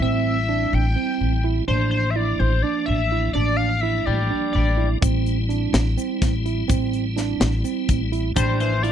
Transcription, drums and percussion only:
5.02 kick loud
5.02 closed hi-hat medium
5.02 shaker soft
5.26 closed hi-hat medium
5.50 closed hi-hat medium
5.74 snare loud
5.74 closed hi-hat medium
5.98 closed hi-hat soft
5.98 shaker soft
6.22 kick loud
6.22 snare soft
6.22 closed hi-hat medium
6.46 closed hi-hat medium
6.69 kick loud
6.69 closed hi-hat medium
6.69 shaker medium
6.93 closed hi-hat medium
7.17 snare soft
7.17 closed hi-hat medium
7.41 snare loud
7.41 closed hi-hat medium
7.65 closed hi-hat medium
7.65 shaker soft
7.88 kick medium
7.88 closed hi-hat medium
8.13 closed hi-hat medium
8.36 kick medium
8.36 closed hi-hat medium
8.36 shaker medium
8.60 closed hi-hat medium
8.84 closed hi-hat medium

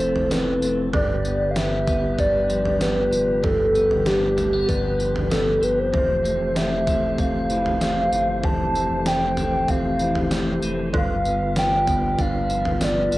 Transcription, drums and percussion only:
0.00 tambourine medium
0.16 floor tom medium
0.31 snare loud
0.31 tambourine loud
0.62 tambourine medium
0.93 kick loud
0.93 floor tom loud
1.25 tambourine medium
1.56 snare loud
1.56 tambourine medium
1.87 kick loud
1.87 floor tom medium
1.87 tambourine medium
2.19 kick medium
2.19 floor tom medium
2.19 tambourine medium
2.50 tambourine medium
2.66 floor tom medium
2.81 snare loud
2.81 tambourine medium
3.13 tambourine medium
3.44 kick loud
3.44 floor tom loud
3.75 tambourine medium
3.91 floor tom medium
4.06 snare loud
4.06 tambourine medium
4.38 floor tom medium
4.38 tambourine medium
4.69 kick medium
4.69 floor tom medium
4.69 tambourine medium
5.00 tambourine medium
5.16 floor tom medium
5.31 snare loud
5.31 tambourine medium
5.63 tambourine medium
5.94 kick loud
5.94 floor tom loud
6.25 tambourine medium
6.56 snare loud
6.56 tambourine medium
6.87 kick loud
6.87 floor tom medium
6.87 tambourine medium
7.18 kick loud
7.18 floor tom medium
7.18 tambourine medium
7.50 tambourine medium
7.66 floor tom medium
7.81 snare loud
7.81 tambourine loud
8.12 tambourine medium
8.43 kick loud
8.43 floor tom loud
8.75 tambourine medium
9.06 snare loud
9.06 tambourine loud
9.37 floor tom medium
9.37 tambourine medium
9.68 kick loud
9.68 floor tom medium
9.68 tambourine medium
9.99 tambourine medium
10.15 floor tom medium
10.31 snare loud
10.31 tambourine loud
10.62 tambourine medium
10.94 kick loud
10.94 floor tom loud
11.25 tambourine medium
11.56 snare loud
11.56 tambourine medium
11.87 kick loud
11.87 floor tom medium
11.87 tambourine medium
12.18 kick medium
12.18 floor tom medium
12.18 tambourine medium
12.50 tambourine medium
12.65 floor tom medium
12.81 snare loud
12.81 tambourine loud
13.12 tambourine medium

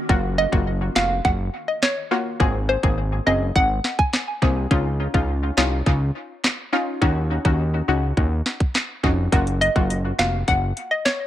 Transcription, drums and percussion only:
0.09 kick loud
0.53 kick medium
0.96 snare loud
0.96 clap loud
1.25 kick loud
1.83 cross-stick medium
1.83 snare loud
1.83 clap medium
2.40 kick loud
2.83 kick loud
3.56 kick loud
3.84 snare medium
3.99 kick medium
4.13 cross-stick medium
4.13 snare loud
4.13 clap medium
4.42 kick medium
4.71 kick loud
5.14 kick loud
5.58 snare loud
5.58 clap loud
5.86 kick medium
6.44 cross-stick medium
6.44 snare loud
6.44 clap medium
7.02 kick loud
7.45 kick loud
8.17 kick loud
8.46 snare medium
8.60 kick medium
8.75 snare loud
8.75 clap medium
9.04 kick medium
9.32 kick loud
9.32 closed hi-hat medium
9.47 closed hi-hat medium
9.62 closed hi-hat medium
9.76 kick medium
9.90 closed hi-hat medium
10.19 snare loud
10.19 clap loud
10.19 closed hi-hat medium
10.48 kick medium
10.48 closed hi-hat medium
10.77 closed hi-hat medium
11.06 cross-stick medium
11.06 snare loud
11.06 clap medium
11.06 closed hi-hat medium

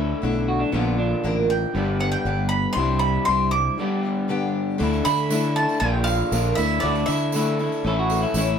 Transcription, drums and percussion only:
4.80 tambourine soft
4.93 tambourine soft
5.05 tambourine medium
5.18 tambourine soft
5.30 tambourine loud
5.44 tambourine soft
5.56 tambourine soft
5.69 tambourine soft
6.07 tambourine medium
6.20 tambourine soft
6.32 tambourine loud
6.45 tambourine soft
6.58 tambourine medium
6.82 tambourine soft
6.95 tambourine soft
7.08 tambourine medium
7.20 tambourine soft
7.32 tambourine medium
7.46 tambourine soft
7.59 tambourine soft
7.72 tambourine soft
8.10 tambourine medium
8.22 tambourine soft
8.34 tambourine medium
8.47 tambourine soft

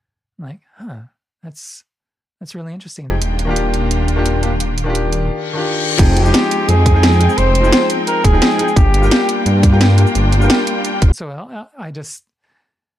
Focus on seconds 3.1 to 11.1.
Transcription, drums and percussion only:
3.22 closed hi-hat medium
3.39 closed hi-hat medium
3.56 closed hi-hat medium
3.74 closed hi-hat medium
3.91 closed hi-hat medium
4.08 closed hi-hat medium
4.26 closed hi-hat medium
4.43 closed hi-hat medium
4.60 closed hi-hat medium
4.78 closed hi-hat medium
4.95 closed hi-hat medium
5.13 closed hi-hat medium
5.99 kick loud
5.99 closed hi-hat medium
5.99 crash loud
5.99 shaker medium
6.17 closed hi-hat loud
6.26 shaker medium
6.34 snare loud
6.34 closed hi-hat medium
6.34 shaker medium
6.51 closed hi-hat medium
6.69 closed hi-hat medium
6.69 shaker medium
6.86 kick loud
6.86 closed hi-hat loud
6.86 shaker soft
7.03 snare loud
7.03 closed hi-hat medium
7.03 shaker medium
7.12 shaker soft
7.21 closed hi-hat loud
7.30 shaker medium
7.38 closed hi-hat medium
7.38 shaker soft
7.55 closed hi-hat loud
7.64 shaker medium
7.73 snare loud
7.73 closed hi-hat medium
7.73 shaker medium
7.90 closed hi-hat loud
8.07 closed hi-hat medium
8.07 shaker soft
8.24 kick loud
8.24 closed hi-hat loud
8.24 shaker soft
8.42 snare loud
8.42 closed hi-hat medium
8.42 shaker soft
8.51 shaker soft
8.59 closed hi-hat loud
8.68 shaker medium
8.76 kick loud
8.76 closed hi-hat medium
8.76 shaker soft
8.94 closed hi-hat medium
9.03 shaker medium
9.11 snare loud
9.11 closed hi-hat medium
9.11 shaker soft
9.29 closed hi-hat medium
9.46 closed hi-hat medium
9.46 shaker soft
9.63 kick loud
9.63 closed hi-hat loud
9.63 shaker soft
9.81 snare loud
9.81 closed hi-hat medium
9.81 shaker soft
9.90 shaker soft
9.98 closed hi-hat loud
10.07 shaker medium
10.15 closed hi-hat medium
10.15 shaker soft
10.32 closed hi-hat medium
10.42 shaker medium
10.50 snare loud
10.50 closed hi-hat medium
10.50 shaker soft
10.67 closed hi-hat medium
10.85 closed hi-hat medium
10.85 shaker soft
11.02 kick loud
11.02 closed hi-hat medium
11.02 shaker soft

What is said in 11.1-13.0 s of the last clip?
So I, I just